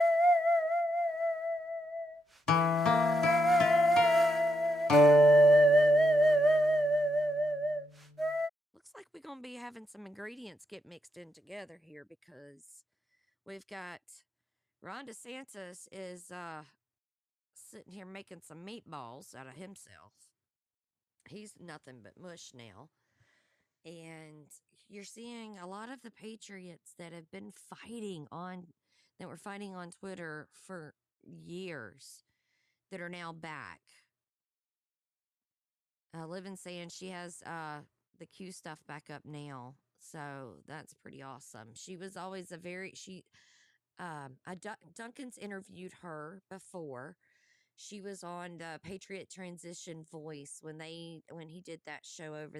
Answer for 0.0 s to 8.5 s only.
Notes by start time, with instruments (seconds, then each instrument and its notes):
Already playing: shakuhachi E5
0.15 shakuhachi F5
0.39 shakuhachi E5
0.78 shakuhachi F5
1.01 shakuhachi E5
2.48 koto E3
2.52 shakuhachi E5
2.86 koto A#3
3.23 koto E4
3.38 shakuhachi F5
3.56 shakuhachi E5
3.60 koto F4
3.85 shakuhachi F5
3.96 koto A#4
4.03 shakuhachi E5
4.90 koto D3, shakuhachi D5
5.93 shakuhachi D#5
6.21 shakuhachi D5
6.51 shakuhachi D#5
6.78 shakuhachi D5
8.19 shakuhachi E5